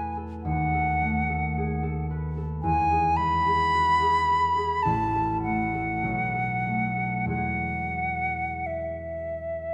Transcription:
Already playing: E2 A3 A4 B4 G#5
0.17 A4
0.43 D#2 F#5
0.73 A4
1.02 A3
1.29 A4
1.57 G#4
1.83 A4
2.10 B4
2.37 A4
2.62 E2 G#5
2.91 G#4
3.17 G#3 B5
3.46 G#4
3.74 F#4
4.01 G#4
4.28 A4
4.56 G#4
4.83 A1 A5
5.15 A4
5.44 A3 F#5
5.74 A4
6.03 B1
6.35 A4
6.66 A3
6.97 A4
7.25 E2 G#3 G#4 B4 F#5
8.66 E5

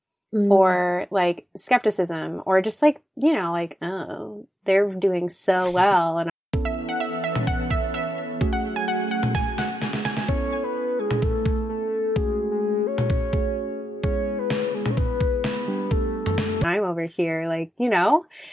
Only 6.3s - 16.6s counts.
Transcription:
6.53 E3 B3 C#4 E4 A4, kick
6.65 E5
6.89 F#5
7.00 E5
7.24 E5
7.35 mid tom
7.47 F#5, kick
7.70 E5, kick
7.94 E5
8.41 F#3 A3 C#4 F#4 G#4, kick
8.53 F#5
8.76 G#5
8.88 F#5
9.11 F#5
9.23 mid tom
9.35 G#5, kick, snare
9.58 F#5, snare
9.82 snare
9.93 snare
10.05 G#5, snare
10.17 snare
10.28 B3 C#4 E4 A4 C#5, kick
10.63 B4
10.99 G#4
11.11 mid tom
11.22 A4, kick
11.45 kick
11.69 A4
12.16 A3 C#4 F#4 G#4, kick
12.51 G#4
12.86 C#5
12.98 mid tom
13.10 kick
13.33 A3 C#4 F#4 G#4, kick
14.03 G#3 B3 E4 G#4 C#5, kick
14.39 B4
14.50 snare
14.74 G#4
14.86 mid tom
14.90 C#5
14.97 B4, kick
15.20 kick
15.44 B4, snare
15.68 G3 B3 D4 G4
15.91 A4, kick
16.26 A4, mid tom
16.38 snare

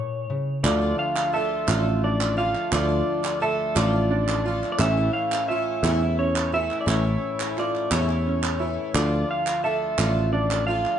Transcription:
Already playing: A#2 E4 C#5
0.30 C#3
0.63 D2 D3 F3 A3 D4 F4 A4 D5, clap
0.81 A3 D4 F4
0.99 F5
1.16 A3 D4 F4, clap
1.33 D3 A3 D4 F4 A4 E5
1.67 A1 D3 F3 A3 D4 F4 A4 D5, clap
1.86 A3 D4 F4
2.03 D4 D5
2.20 A3 D4 F4, clap
2.37 D3 A3 D4 F4 F5
2.55 clap
2.71 D2 D3 F3 A3 D4 F4 A4 D5, clap
2.89 A3 D4 F4
3.23 A3 D4 F4, clap
3.40 D3 A3 D4 F4 A4 E5
3.74 A1 D3 F3 A3 D4 F4 A4 D5, clap
3.93 A3 D4 F4
4.11 D4
4.28 A3 D4 F4, clap
4.45 D3 A3 D4 F4
4.63 clap
4.72 D5
4.78 A1 A2 E3 A3 C#4 E4 C#5 E5, clap
4.97 A3 C#4 E4
5.13 F5
5.32 A3 C#4 E4, clap
5.48 A3 C#4 F4 E5
5.52 E4
5.83 E2 A2 E3 A3 C#4 E4 C#5 G5, clap
6.01 A3 C#4 E4
6.19 C#4 C#5
6.36 A3 C#4 E4, clap
6.52 E3 A3 C#4 E4 E5
6.71 clap
6.81 D5
6.86 A1 A2 E3 A3 C#4 E4 C#5 E5, clap
7.03 A3 C#4 E4
7.39 A3 C#4 E4, clap
7.57 A3 E4 F4 D5, clap
7.75 clap
7.90 E2 A2 E3 A3 C#4 E4 C#5 E5, clap
8.07 A3 C#4 E4, clap
8.27 C#4
8.42 A3 C#4 E4, clap
8.59 E3 A3 C#4 E4
8.93 D2 D3 F3 A3 D4 F4 A4 D5, clap
9.13 A3 D4 F4
9.31 F5
9.46 A3 D4 F4, clap
9.64 D3 A3 D4 F4 A4 E5
9.98 A1 D3 F3 A3 D4 F4 A4 D5, clap
10.16 A3 D4 F4
10.33 D4 D5
10.50 A3 D4 F4, clap
10.67 D3 A3 D4 F4 F5
10.86 clap

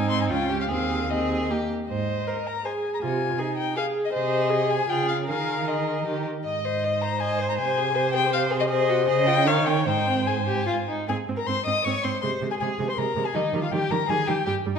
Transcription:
Already playing: G#2 C4 D#4
0.10 C6
0.21 G#5
0.30 C#2 C#4 F4 G5
0.49 G4
0.61 F5
0.68 D#2 C4 G#4 F5
1.10 C4 G#4 D#5
1.50 A#3 G4
1.89 G#2 C5 D#5
2.27 A#4 C5
2.47 A#5
2.65 G#4 C5 G#5
2.94 A#5
3.02 C3 F4 G#5
3.38 D#4 G#4
3.57 G5
3.75 G#4 F5
4.05 D#5
4.13 C3 G#4 C5 D#5
4.50 G#4
4.70 G#5
4.88 C#3 F4 G#4 G5
5.08 F5
5.28 D#3 G#4 A#4 F5
5.67 G#4 D#5
6.06 D#3 G4
6.44 G#2 D#5
6.65 C5
6.83 C5 D#5
7.01 C5 A#5
7.20 D#5 G#5
7.39 C5
7.50 A#5
7.58 C3 C5 G#5
7.77 G#4
7.95 C5
8.14 G#4 G5
8.32 C5 F5
8.51 G#4
8.60 D#5
8.69 G#4 C5 D#5
8.89 F#4
9.07 C#3 G#4 D#5
9.27 F4 G5
9.46 D#3 D#4 C#5 F5
9.66 C#4 G5
9.86 G#2 D#4 C5 G5
10.07 C4
10.26 G#4 G#5
10.47 G4
10.67 F4
10.88 D#4
11.08 G#2 C4 G#4 G#5
11.28 G#2 C4
11.36 A#4 A#5
11.46 G#2 C4 C5 C6
11.66 G#2 C4 D#5 D#6
11.84 G#2 C4 C#5 C#6
12.03 G#2 C4 C5 C6
12.22 C3 G#3 C5 C6
12.41 C3 G#3
12.51 G#4 G#5
12.60 C3 G#3 G#4 G#5
12.79 C3 G#3
12.88 C5 C6
12.96 C3 G#3 A#4 A#5
13.16 C3 G#3
13.25 G#4 G#5
13.34 D#3 G3 D#4 D#5
13.53 D#3 G3
13.62 F4 F5
13.71 D#3 G3 G4 G5
13.91 D#3 G3 A#4 A#5
14.09 D#3 G3 G#4 G#5
14.27 D#3 G3 G4 G5
14.45 G2 G3 G4 G5
14.66 G2 G3
14.76 D#4

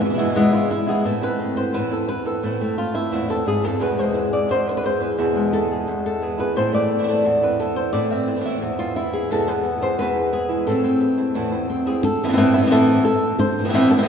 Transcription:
0.01 B2 E3 G#3 B3 E4, muted nylon-string guitar stroke
0.05 E3 G#3 B3 E4
0.09 B2 E3 G#3 B3 E4
0.14 B2 E3 G#3 B3 E4
0.18 E2 B2 E3 G#3 B3 E4
0.35 E2 B2 E3 G#3 B3 E4, muted nylon-string guitar stroke
0.52 E3 G#3 B3 E4 F4
0.70 E3 G#3 B3 E4, muted nylon-string guitar stroke
0.87 E3 G#3 B3 E4 G#4
1.04 A2 E3 B3 C4 E4 A4
1.21 A3 B3 C4 E4 B4
1.39 C4, muted nylon-string guitar stroke
1.56 B3 C4 E4 C5
1.73 E2 A2 E3 B3 C4 E4 B4
1.90 B3 C4 E4 A4
2.08 B4, muted nylon-string guitar stroke
2.25 B3 C4 E4 A4
2.43 A2 E3 B3 C4 E4
2.60 A3 B3 C4 E4
2.77 F4, muted nylon-string guitar stroke
2.94 B3 C4 E4
3.11 E2 A2 E3 B3 C4 E4
3.29 B3 C4 E4 A4
3.45 G#2 G#4, muted nylon-string guitar stroke
3.62 F2 B3 C4 E4 A4
3.79 E2 B2 E3 G#3 B3 E4 B4
3.98 G#3 C5
4.14 E3 G#3 B3 E4
4.33 D5
4.49 E2 C5, muted nylon-string guitar stroke
4.67 B4 C5
4.77 B4
4.83 E3 G#3 B3 E4 C5
5.00 E3 G#3 B3 E4 B4
5.18 E2 B2 E3 G#3 B3 E4
5.36 G#3
5.52 E3 G#3 B3 E4 A4
5.71 G#4
5.87 E2, muted nylon-string guitar stroke
6.06 A4
6.21 E3 G#3 B3 E4 G#4
6.38 E3 G#3 B3 E4 B4
6.55 A2 E3 B3 C4 E4 C5
6.73 A3 D5
6.90 B3 C4 E4
6.98 E3 B3 C4 E4
7.03 E3 B3 C4 E4
7.07 A2 E3 B3 C4 E4 A4
7.25 E2, muted nylon-string guitar stroke
7.41 B3 C4 E4 B4
7.59 E3 B3 C4 E4 A4
7.76 C5
7.93 A2 E3 C4 E4 D5
8.10 C4 E5
8.27 B3 C4 E4
8.36 E3 B3 C4 E4
8.40 E3 B3 C4 E4
8.45 A2 E3 B3 C4 E4 E5
8.61 E2, muted nylon-string guitar stroke
8.78 B3 C4 E4 F4
8.95 E3 C4 E4
9.13 G#4
9.30 E2 B2 E3 G#3 B3 E4 A4
9.47 E3 G#3 B3 E4 B4
9.64 muted nylon-string guitar stroke
9.81 E3 G#3 B3 E4 C5
9.98 E2 B2 E3 G#3 B3 E4 B4
10.15 E3 G#3 B3 E4
10.32 G#4, muted nylon-string guitar stroke
10.49 E3 G#3 B3 E4
10.66 A2 E3 A3 C4 E4 A4
10.83 A3 C4 E4
11.00 muted nylon-string guitar stroke
11.18 A3 C4 E4
11.34 E2 A2 E3 A3 C4 E4
11.52 A3 C4 E4
11.69 C4, muted nylon-string guitar stroke
11.86 A3 C4 E4 G#4
12.03 A4, muted nylon-string guitar stroke
12.23 E3 B3 C4 E4
12.28 E3 B3 C4 E4
12.32 E3 B3 C4 E4
12.37 A2 E3 B3 C4 E4 B4
12.54 E3 B3 C4 E4
12.58 E3 B3 C4 E4
12.62 E3 B3 C4 E4
12.67 A2 B3 C4 E4
12.71 E3 B3 C4 E4 A4
12.87 B3 C4 E4
13.04 A4, muted nylon-string guitar stroke
13.39 C5, muted nylon-string guitar stroke
13.59 E3 B3 C4 E4
13.63 E3 B3 C4 E4
13.68 E3 B3 C4 E4
13.72 A2 E3 B3 C4 E4
13.89 E3 B3 C4 E4 A4
13.94 E3 B3 C4 E4
13.98 E3 B3 E4
14.03 C4 E4

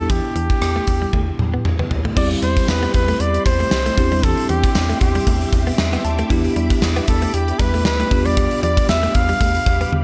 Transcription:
Already playing: E2 B3 D4 E4 G4 A4
0.10 E3 G4, kick, closed hi-hat
0.24 muted clean electric guitar stroke
0.35 E2 E3, closed hi-hat
0.50 kick
0.61 E2, cross-stick, closed hi-hat
0.76 A3
0.87 E2, muted clean electric guitar stroke, kick, closed hi-hat
1.02 G3
1.13 E2 A3, kick, high tom
1.39 E2, muted clean electric guitar stroke, mid tom
1.54 B3
1.65 E2, mid tom
1.79 B3, mid tom
1.91 D#2, muted clean electric guitar stroke, floor tom
2.05 A3, floor tom
2.15 E2 G3 C4 E4 G4 D5 E5 B5 C6, kick, crash
2.31 muted clean electric guitar stroke, closed hi-hat
2.42 E2 G3 C5, closed hi-hat
2.57 kick, closed hi-hat
2.68 E2 B4, snare, tambourine
2.83 B3, closed hi-hat
2.94 E2 B4, muted clean electric guitar stroke, kick, closed hi-hat
3.08 A3, closed hi-hat
3.20 E2 D5, muted clean electric guitar stroke, closed hi-hat
3.34 closed hi-hat
3.46 E2 G3 C5, kick, closed hi-hat
3.60 A3, closed hi-hat
3.71 C2, snare, tambourine
3.86 A3, closed hi-hat
3.96 E2 C4 D4 E4 G4 D6, muted clean electric guitar stroke, kick, closed hi-hat
4.12 G3, closed hi-hat
4.23 E3 A4, kick, closed hi-hat
4.37 muted clean electric guitar stroke, closed hi-hat
4.49 E2 E3 G4, closed hi-hat
4.64 kick, closed hi-hat
4.75 E2, snare, tambourine
4.89 A3, closed hi-hat
5.01 E2 G4, muted clean electric guitar stroke, kick, closed hi-hat
5.15 G3, closed hi-hat
5.27 E2 A3, kick, closed hi-hat
5.41 closed hi-hat
5.53 E2, muted clean electric guitar stroke, kick, closed hi-hat
5.67 B3, closed hi-hat
5.78 E2 E5, snare, tambourine
5.93 B3, closed hi-hat
6.05 D#2 A5, muted clean electric guitar stroke, closed hi-hat
6.19 A3, closed hi-hat
6.30 E2 E3 B3 D4 E4 G4 B5, kick, closed hi-hat
6.44 muted clean electric guitar stroke, closed hi-hat
6.56 E2 G3, closed hi-hat
6.70 kick, closed hi-hat
6.82 E2, snare, tambourine
6.96 B3, closed hi-hat
7.08 E2 A4, muted clean electric guitar stroke, kick, closed hi-hat
7.22 A3, closed hi-hat
7.34 E2 G4, muted clean electric guitar stroke, closed hi-hat
7.48 closed hi-hat
7.59 E2 G3 B4, kick, closed hi-hat
7.74 A3, closed hi-hat
7.85 D2 B4, snare, tambourine
8.00 A3, closed hi-hat
8.10 E2 B3 D4 F4 G4 F5, muted clean electric guitar stroke, kick, closed hi-hat
8.25 G3 D5, closed hi-hat
8.37 G3, kick, closed hi-hat
8.51 muted clean electric guitar stroke, closed hi-hat
8.63 E2 F3 D5, closed hi-hat
8.77 kick, closed hi-hat
8.89 E2 E5, snare, tambourine
9.03 A3, closed hi-hat
9.14 E2 F5, muted clean electric guitar stroke, kick, closed hi-hat
9.29 G3, closed hi-hat
9.41 E2 A3, kick, closed hi-hat
9.55 closed hi-hat
9.66 E2, muted clean electric guitar stroke, kick, closed hi-hat
9.81 B3, closed hi-hat
9.92 E2, high tom

